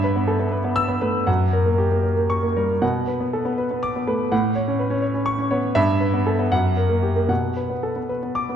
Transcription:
grand piano
Already playing: G2 E5
0.04 B4
0.16 B3
0.28 A4
0.39 B3
0.51 B4
0.64 B3
0.76 E6
0.89 B3
1.01 A3 B4
1.27 F#2 F#5
1.53 A#4
1.66 A#3
1.78 G4
1.91 A#3
2.03 A#4
2.17 A#3
2.30 C#6
2.43 A#3
2.57 G3 A#4
2.82 B2 F#5
3.07 B4
3.20 B3
3.33 A4
3.45 B3
3.58 B4
3.71 B3
3.83 D6
3.96 B3
4.07 A3 B4
4.32 A2 F#5
4.55 C#5
4.68 C#4
4.79 B4
4.90 C#4
5.02 C#5
5.14 C#4
5.26 C#6
5.39 C#4
5.51 B3 C#5
5.75 G2 E5
6.00 B4
6.14 B3
6.26 A4
6.39 B3
6.52 F#2 F#5
6.77 A#4
6.89 A#3
7.03 G4
7.16 A#3
7.29 B2 F#5
7.57 B4
7.70 B3
7.83 A4
7.96 B3
8.09 B4
8.23 B3
8.35 D6
8.49 B3

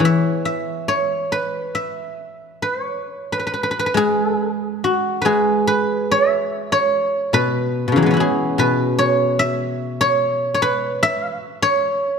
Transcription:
guzheng
Already playing: B3 C#4 E4 F#4 G#4 B4 C#5
0.00 E3
0.05 E5
0.45 E5
0.88 C#5
1.32 B4
1.75 E5
2.62 B4
2.82 C#5
3.32 B4
3.39 B4
3.47 B4
3.54 B4
3.63 B4
3.71 B4
3.79 B4
3.86 B4
3.94 G#3 G#4
4.84 F#4
5.22 G#3 B4
5.26 G#4
5.67 B4
6.12 E5
6.72 C#5
7.33 B2 B4
7.88 B2
7.92 C#3 E3
7.97 F#3
8.02 G#3 B3
8.11 C#4 E4
8.17 F#4 G#4
8.58 B2 B4
8.99 C#5
9.39 E5
10.01 C#5
10.54 C#5
10.62 B4
11.03 E5
11.62 C#5

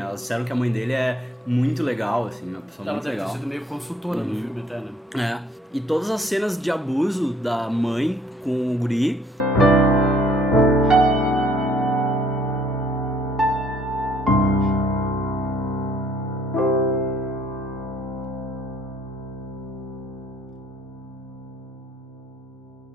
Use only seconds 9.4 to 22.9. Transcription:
grand piano
Already playing: C2 G3 D4 E4 B4 C5 D5
9.55 C2 G3 D4
9.59 E4 B4 D5
10.51 C2 A3 D4 E4
10.56 A4
10.90 F#5
13.39 A5
14.27 C2 G2 C6
16.54 E4 G4
16.58 C5

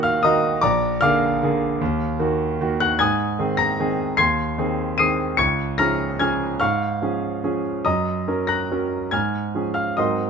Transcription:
grand piano
Already playing: A#2 D#3 A#3 F#4 F#5 D#6 F#6
0.03 F5 F6
0.23 D#3 A#3 F#4 D#5 A#5 D#6
0.61 A#1 D5 A#5 D6
1.01 D3 A#3 G#4 F5 D6 F6
1.43 D3 A#3 G#4
1.81 D#2
2.19 D#3 A#3 F#4
2.61 D#3 A#3 F#4
2.80 F#5 F#6
2.99 G#2 G#5 D#6 G#6
3.39 D#3 C4 G#4
3.57 A#5 A#6
3.80 D#3 C4 G#4
4.17 D#2 C6 G#6 C7
4.58 D#3 C4 G#4
4.98 D#3 C4 G#4 D#6 C7 D#7
5.37 C#2 C#6 G#6 C#7
5.78 F3 C#4 G#4 A#5 F6 A#6
6.19 F3 C#4 G#4 G#5 F6 G#6
6.60 G#2 F5 C#6 F6
7.02 F3 C#4 G#4
7.44 F3 C#4 G#4
7.85 F#2 D#5 A#5 D#6
8.28 F#3 C#4 A#4
8.47 A#5 F#6 A#6
8.71 F#3 C#4 A#4
9.11 G#2 G#5 F6 G#6
9.55 F3 C#4 G#4
9.74 F5 F6
9.97 G#2 F#3 C4 A#4 D#5 C6 D#6

